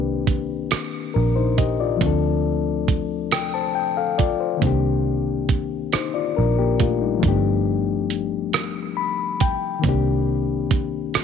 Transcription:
Already playing: picked electric bass C2, reed electric piano D#3 A#3 C4 D4 G4 B4
0.27 kick, closed hi-hat
0.71 muted picked electric bass stroke, cross-stick, closed hi-hat
1.14 picked electric bass A#1, reed electric piano D4 A#4
1.36 reed electric piano D#4 C5
1.58 reed electric piano G4 D#5, kick, closed hi-hat
1.80 reed electric piano F4 D5
1.97 reed electric piano F3 A3
2.01 picked electric bass D2, reed electric piano C4 D4, kick, closed hi-hat
2.07 reed electric piano A4
2.88 kick, closed hi-hat
3.32 reed electric piano G5, cross-stick, closed hi-hat
3.54 reed electric piano C5 A5
3.75 reed electric piano G5
3.97 reed electric piano A4 F5
4.18 reed electric piano F4 D5, kick, closed hi-hat
4.40 reed electric piano C5
4.57 reed electric piano D#3 A#3
4.62 picked electric bass C2, reed electric piano C4 D4, kick, closed hi-hat
4.67 reed electric piano G4
5.49 kick, closed hi-hat
5.93 reed electric piano D#4 C5, muted picked electric bass stroke, cross-stick, closed hi-hat
6.14 reed electric piano F4 D5
6.37 picked electric bass A#1, reed electric piano D4 A#4
6.58 reed electric piano A#3 G4
6.80 reed electric piano A3 F4, kick, closed hi-hat
7.02 reed electric piano G3 D#4
7.18 reed electric piano F3 A3
7.23 picked electric bass G1, reed electric piano A#3 D4, kick, closed hi-hat
7.28 reed electric piano B3 G4
8.10 closed hi-hat
8.53 cross-stick, closed hi-hat
8.97 reed electric piano B5
9.40 reed electric piano G5, kick, closed hi-hat
9.79 reed electric piano D#3 A#3
9.84 picked electric bass C2, reed electric piano C4 D4, kick, closed hi-hat
9.89 reed electric piano G4
10.71 kick, closed hi-hat
11.14 muted picked electric bass stroke, cross-stick, closed hi-hat

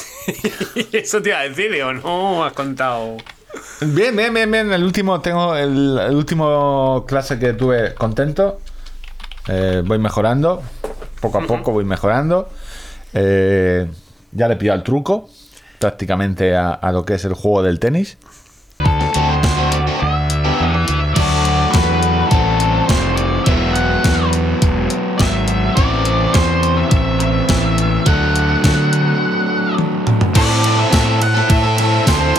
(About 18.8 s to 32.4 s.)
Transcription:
Already playing: fingered electric bass D2
18.84 lead electric guitar A4, kick
19.01 muted overdriven electric guitar stroke, snare
19.14 fingered electric bass D2, overdriven electric guitar A3 C4 F#4, closed hi-hat
19.28 lead electric guitar C5
19.43 muted overdriven electric guitar stroke, kick, snare
19.58 overdriven electric guitar A3 C4 F#4
19.71 lead electric guitar D5, closed hi-hat
19.87 overdriven electric guitar A3 C4 F#4
20.00 fingered electric bass D2, lead electric guitar E5, muted overdriven electric guitar stroke
20.30 closed hi-hat
20.44 overdriven electric guitar B3 D4 G4
20.57 fingered electric bass E2, lead electric guitar B4 E5
20.74 muted overdriven electric guitar stroke
20.88 fingered electric bass D2, closed hi-hat
21.14 fingered electric bass D2, overdriven electric guitar F#3 A3, lead electric guitar D5, kick, closed hi-hat, crash
21.18 overdriven electric guitar D4 F#4
21.45 closed hi-hat
21.71 fingered electric bass E2, lead electric guitar B4, kick, closed hi-hat
21.75 snare
22.03 closed hi-hat
22.28 fingered electric bass A1, overdriven electric guitar E3, lead electric guitar A4, kick, closed hi-hat
22.33 overdriven electric guitar C4 E4
22.60 closed hi-hat
22.86 fingered electric bass F1, lead electric guitar C5, kick, snare, closed hi-hat
23.15 lead electric guitar D5, closed hi-hat
23.44 fingered electric bass E1, overdriven electric guitar F#3, lead electric guitar E5, kick, closed hi-hat
23.48 overdriven electric guitar B3 E4
23.73 lead electric guitar F#5, closed hi-hat
24.04 fingered electric bass E2, kick, snare, closed hi-hat
24.33 closed hi-hat
24.62 fingered electric bass E1, kick, closed hi-hat
24.90 closed hi-hat
25.18 fingered electric bass G#1, lead electric guitar E5, kick, snare, closed hi-hat
25.48 closed hi-hat
25.75 fingered electric bass A1, overdriven electric guitar E3 C4, lead electric guitar D5, kick, closed hi-hat
25.80 overdriven electric guitar E4
26.05 closed hi-hat
26.33 fingered electric bass E2, lead electric guitar C5, kick, snare, closed hi-hat
26.63 closed hi-hat
26.77 lead electric guitar E5
26.89 fingered electric bass A1, lead electric guitar E5, kick, closed hi-hat
27.20 lead electric guitar E5, closed hi-hat
27.49 fingered electric bass A1, kick, snare, closed hi-hat
27.78 closed hi-hat
28.06 fingered electric bass D2, overdriven electric guitar F#3 A3 D4, lead electric guitar F#5, kick, closed hi-hat
28.36 closed hi-hat
28.64 fingered electric bass D3, kick, snare, closed hi-hat
28.93 closed hi-hat
29.78 high tom
30.07 mid tom
30.21 floor tom
30.34 fingered electric bass A2, overdriven electric guitar C4 E4 A4, analog synth pad E4 C5 A5, lead electric guitar D5, kick, crash, ride
30.49 overdriven electric guitar E4 A4
30.63 overdriven electric guitar C4 E4 A4, ride
30.79 lead electric guitar E5
30.91 fingered electric bass A2, overdriven electric guitar C4 E4 A4, kick, snare, ride, tambourine
31.20 lead electric guitar F#5, muted overdriven electric guitar stroke, ride
31.35 overdriven electric guitar E4 A4, snare
31.49 fingered electric bass A2, lead electric guitar E5, kick, ride
31.63 overdriven electric guitar E4 A4
31.78 overdriven electric guitar C4 E4 A4, ride
32.06 fingered electric bass D2, overdriven electric guitar C4 E4 A4, lead electric guitar C5, kick, snare, ride, tambourine
32.21 overdriven electric guitar E4 A4
32.34 overdriven electric guitar C4

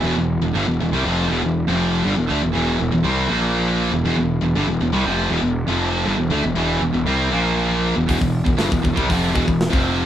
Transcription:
0.03 picked electric bass E1, distorted electric guitar E2 B2
0.17 picked electric bass E1, distorted electric guitar E2 B2
0.42 picked electric bass E1, distorted electric guitar E2 B2
0.55 picked electric bass G1, distorted electric guitar G2 D3
0.67 picked electric bass E1, distorted electric guitar E2 B2
0.80 picked electric bass E1, distorted electric guitar E2 B2
0.93 picked electric bass C2, distorted electric guitar C3 G3
1.05 picked electric bass F1, distorted electric guitar F2 C3 F3
1.31 picked electric bass E1, distorted electric guitar E2 B2
1.44 picked electric bass E1, distorted electric guitar E2 B2
1.68 picked electric bass F1, distorted electric guitar F2 C3 F3
2.05 picked electric bass G1, distorted electric guitar G2 D3
2.17 picked electric bass E1, distorted electric guitar E2 B2
2.30 picked electric bass D2, distorted electric guitar D3 A3
2.42 picked electric bass E1, distorted electric guitar E2 B2
2.55 picked electric bass E1, distorted electric guitar E2 B2 E3
2.80 picked electric bass E1, distorted electric guitar E2 B2
2.92 picked electric bass E1, distorted electric guitar E2 B2
3.04 picked electric bass C2, distorted electric guitar C3 G3 C4
3.30 picked electric bass A#1, distorted electric guitar A#2 F3 A#3
3.92 picked electric bass E1, distorted electric guitar E2 B2
4.05 picked electric bass E1, distorted electric guitar E2 B2
4.17 picked electric bass E1, distorted electric guitar E2 B2
4.41 picked electric bass E1, distorted electric guitar E2 B2
4.55 picked electric bass G1, distorted electric guitar G2 D3
4.68 picked electric bass E1, distorted electric guitar E2 B2
4.80 picked electric bass E1, distorted electric guitar E2 B2
4.92 picked electric bass C2, distorted electric guitar C3 G3
5.05 picked electric bass F1, distorted electric guitar F2 C3 F3
5.30 picked electric bass E1, distorted electric guitar E2 B2
5.43 picked electric bass E1, distorted electric guitar E2 B2
5.68 picked electric bass F1, distorted electric guitar F2 C3 F3
6.05 picked electric bass G1, distorted electric guitar G2 D3
6.17 picked electric bass E1, distorted electric guitar E2 B2
6.30 picked electric bass D2, distorted electric guitar D3 A3
6.44 picked electric bass E1, distorted electric guitar E2 B2
6.55 picked electric bass E1, distorted electric guitar E2 B2 E3
6.81 picked electric bass E1, distorted electric guitar E2 B2
6.93 picked electric bass E1, distorted electric guitar E2 B2
7.05 picked electric bass C2, distorted electric guitar C3 G3 C4
7.32 picked electric bass A#1, distorted electric guitar A#2 F3 A#3
7.96 picked electric bass E1, distorted electric guitar E2 B2
8.09 picked electric bass E1, distorted electric guitar E2 B2, kick, open hi-hat
8.19 picked electric bass E1, distorted electric guitar E2 B2, kick
8.45 picked electric bass E1, distorted electric guitar E2 B2, kick
8.57 picked electric bass G1, distorted electric guitar G2 D3, snare, open hi-hat
8.72 picked electric bass E1, distorted electric guitar E2 B2, kick
8.83 picked electric bass E1, distorted electric guitar E2 B2, kick
8.96 picked electric bass C2, distorted electric guitar C3 G3, kick
9.10 picked electric bass F1, distorted electric guitar F2 C3 F3, kick, open hi-hat
9.34 picked electric bass E1, distorted electric guitar E2 B2, kick
9.46 picked electric bass E1, distorted electric guitar E2 B2, kick
9.61 snare, open hi-hat
9.70 picked electric bass F1, distorted electric guitar F2 C3 F3, kick

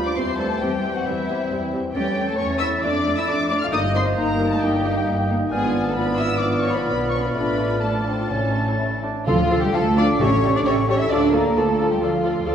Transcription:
Already playing: double bass section D2, bassoon F3, french horn section G3 F4, clarinet D5, flute G6
0.05 cello section D4, violin section D5 D6
0.15 double bass section E2, bassoon E3, viola section G3 C4, french horn section G3 C4, cello section C4, violin section C5 C6, clarinet C5, flute G6
0.38 viola section G3 C4, cello section A3, violin section A4 A5
0.61 double bass section E2, cello section G3, viola section G3 C4, french horn section G3 C4, violin section G4 G5
0.84 viola section G3 C4
0.94 cello section F#3, violin section F#4 F#5
1.06 double bass section E2, cello section E3, french horn section G3 C4, viola section G3 C4, violin section E4 E5
1.30 viola section G3 C4
1.51 double bass section E2, viola section G3 C4
1.73 viola section G3 C4
1.93 double bass section E2, cello section G3, french horn section A3 C#4, viola section A3 C#4, violin section G4 G5, clarinet C#5, flute A6
2.17 viola section A3 C#4
2.27 cello section A3, violin section A4 A5
2.37 double bass section E2, french horn section A3 C#4, viola section A3 C#4, cello section C#4, violin section C#5 C#6
2.60 viola section A3 C#4, cello section E4, violin section E5 E6
2.82 double bass section F2, french horn section A3 D4, viola section A3 D4, bassoon A3, cello section D4, violin section D5 D6, clarinet D5
3.06 viola section A3 D4
3.17 cello section E4, violin section E5 E6
3.27 double bass section F2, viola section A3 D4, french horn section A3 D4, cello section D4, violin section D5 D6
3.50 viola section A3 D4, cello section D4, violin section D5 D6
3.61 cello section F4, violin section F5 F6
3.71 double bass section G1, french horn section G3 D#4, viola section A#3 D#4, bassoon A#3, cello section D#4, clarinet D#5, violin section D#5 D#6, flute G6
3.94 viola section A#3 D#4, cello section C4, violin section C5 C6
4.16 double bass section G1, french horn section G3 D#4, cello section A#3, viola section A#3 D#4, violin section A#4 A#5
4.40 viola section A#3 D#4
4.52 cello section A3, violin section A4 A5
4.62 double bass section G1, french horn section G3 D#4, cello section G3, viola section A#3 D#4, violin section G4 G5
4.85 viola section A#3 D#4
5.07 double bass section G1, viola section A#3 D#4
5.29 viola section A#3 D#4
5.51 double bass section G#1, french horn section F3 D4, cello section G#3, bassoon B3, viola section B3 F4, violin section G#4 G#5, clarinet D5, flute F6
5.85 cello section A3, violin section A4 A5
5.96 french horn section F3 D4, viola section B3 F4, cello section B3, violin section B4 B5
6.17 cello section E4, violin section E5 E6
6.39 french horn section F3 D4, viola section B3 F4, cello section D4, violin section D5 D6
6.61 cello section C#4, violin section C#5 C#6
6.74 cello section B3, violin section B4 B5
6.86 double bass section B1, french horn section F3 D4, cello section B3, viola section B3 F4, violin section B4 B5
7.10 cello section C#4, violin section C#5 C#6
7.22 cello section B3, violin section B4 B5
7.34 double bass section A1, french horn section F3 D4, bassoon A3, cello section B3, viola section D4 F4, violin section B4 B5
7.83 french horn section F3 D4, cello section A3, bassoon D4, viola section D4 F4, violin section A4 A5
8.08 bassoon C4
8.32 double bass section A1, timpani A2, french horn section E3 C#4, bassoon C#4, viola section C#4 E4, clarinet C#5, flute A6
8.56 bassoon D4
8.79 bassoon E4
9.03 bassoon D4
9.26 double bass section D2, timpani D3, bassoon F3, cello section F3, violin section F4 F5, viola section F4 A4, french horn section F4 A4, clarinet A4, flute F5
9.50 bassoon F3, viola section F4 A4, clarinet A4, violin section F5
9.61 cello section G3, violin section G4, flute G5
9.73 double bass section D2, bassoon F3, cello section A3, viola section F4 A4, clarinet A4, violin section A4 F5, flute A5
9.96 bassoon F3, cello section D4, viola section F4 A4, clarinet A4, violin section D5 F5, flute D6
10.19 double bass section A1, timpani A2, bassoon G3, cello section C#4, french horn section G4, viola section G4 A4, clarinet A4, violin section C#5 E5, flute C#6
10.43 bassoon G3, viola section G4 A4, clarinet A4, violin section E5
10.54 cello section D4, violin section D5, flute D6
10.66 double bass section A1, bassoon G3, cello section C#4, viola section G4 A4, clarinet A4, violin section C#5 E5, flute C#6
10.88 bassoon G3, cello section C#4, viola section G4 A4, clarinet A4, violin section C#5 E5, flute C#6
10.99 cello section E4, violin section E5
11.04 flute E6
11.10 double bass section D2, bassoon F3, cello section D4, french horn section F4, viola section F4 A4, clarinet A4, violin section D5, flute D6
11.33 bassoon F3, cello section A#3, viola section F4 A4, clarinet A4, violin section A#4 D5, flute A#5
11.56 double bass section D2, bassoon F3, cello section A3, viola section F4 A4, clarinet A4, violin section A4 D5, flute A5
11.78 bassoon F3, viola section F4 A4, clarinet A4, violin section D5
11.91 cello section G3, violin section G4, flute G5
12.01 double bass section D2, bassoon F3, cello section F3, viola section F4 A4, violin section F4 D5, clarinet A4, flute F5
12.23 bassoon F3, viola section F4 A4, clarinet A4, violin section D5
12.46 double bass section D2, bassoon F3, viola section F4 A4, clarinet A4, violin section D5

